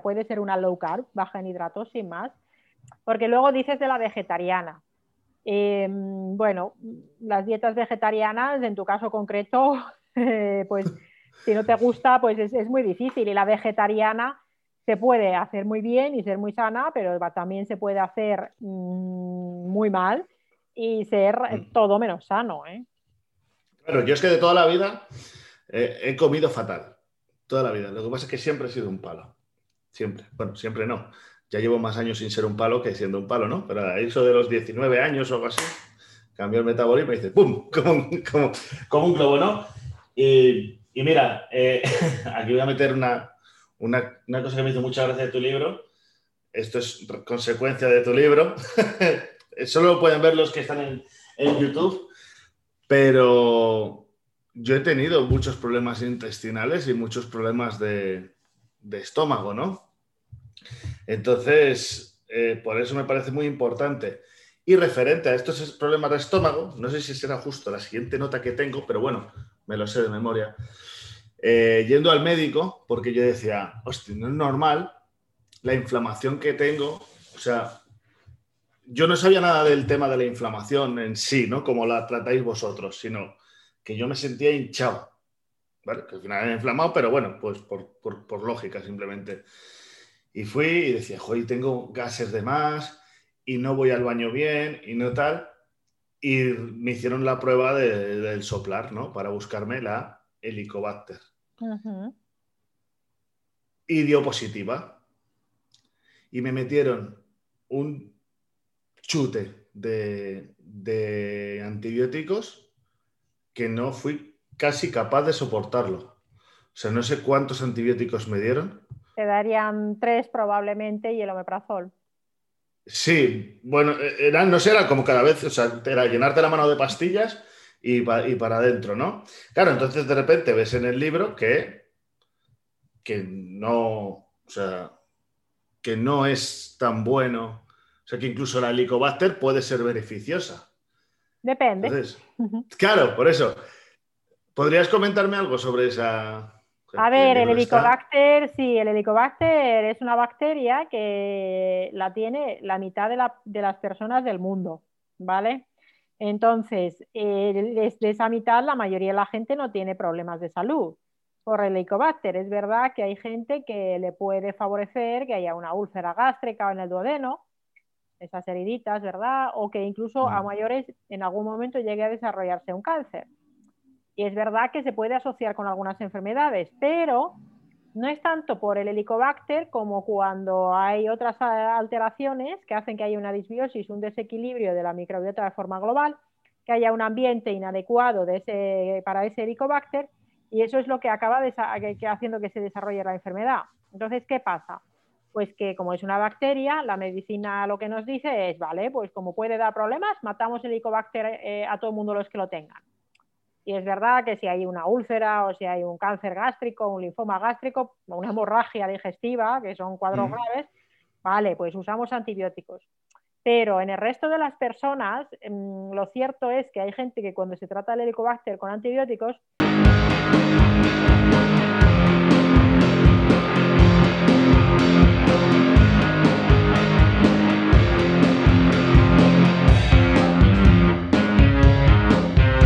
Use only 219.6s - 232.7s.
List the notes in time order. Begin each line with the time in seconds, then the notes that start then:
219.60 G#2 D#3 G#3, crash
219.84 G#2 D#3 G#3, kick, crash
220.09 G#2 D#3 G#3, crash
220.33 G#2 D#3 G#3, snare, crash
220.58 G#2 D#3 G#3, kick, crash
220.82 G#2 D#3 G#3, crash
221.07 G#2 D#3 G#3, kick, crash
221.32 G#2 D#3 G#3, snare, crash
221.57 G#2 D#3 G#3, crash
221.81 F2, kick, crash
221.86 C3 F3
222.06 F2 C3 F3, crash
222.31 F2 C3 F3, snare, crash
222.56 F2 C3 F3, kick, crash
222.80 F2 C3 F3, crash
223.05 F2 C3 F3, kick, crash
223.30 F2 C3 F3, snare, crash
223.55 F2 C3 F3, crash
223.77 F2 C3 F3, kick, crash
224.03 F2 C3 F3, crash
224.28 F2 C3 F3, snare, crash
224.53 F2 C3 F3, kick, crash
224.78 F2 C3 F3, crash
225.02 F2 C3 F3, kick, crash
225.27 F2 C3 F3, snare, crash
225.52 F2 C3 F3, crash
225.76 G#2 D#3 G#3, kick, crash
226.00 G#2 D#3 G#3, crash
226.24 G#2 D#3 G#3, snare, crash
226.49 G#2 D#3 G#3, kick, crash
226.72 G#2 D#3 G#3, crash
226.98 G#2 D#3 G#3, kick, crash
227.22 G#2 D#3 G#3, snare, crash
227.47 G#2 D#3 G#3, crash
227.73 F2 C3 F3, kick, crash
227.97 F2 C3 F3, crash
228.22 F2 C3 F3, snare, crash
228.46 F2 C3 F3, kick, crash
228.71 F2 C3 F3, crash
228.95 F2 C3 F3, kick, crash
229.19 F2 C3 F3, snare, crash
229.44 F2 C3 F3, crash
229.68 muted overdriven electric guitar stroke, kick, crash
229.91 F2 F3, kick
230.16 snare, crash
230.41 G2 G3, kick
230.53 snare
230.65 F2 F3, kick, crash
230.89 F2
231.13 G#2 G#3, snare, crash
231.38 C#3 C#4, kick
231.63 kick, crash
231.87 G#2 G#3, kick
232.10 F2, snare, crash
232.37 C3 C4, kick
232.61 kick, crash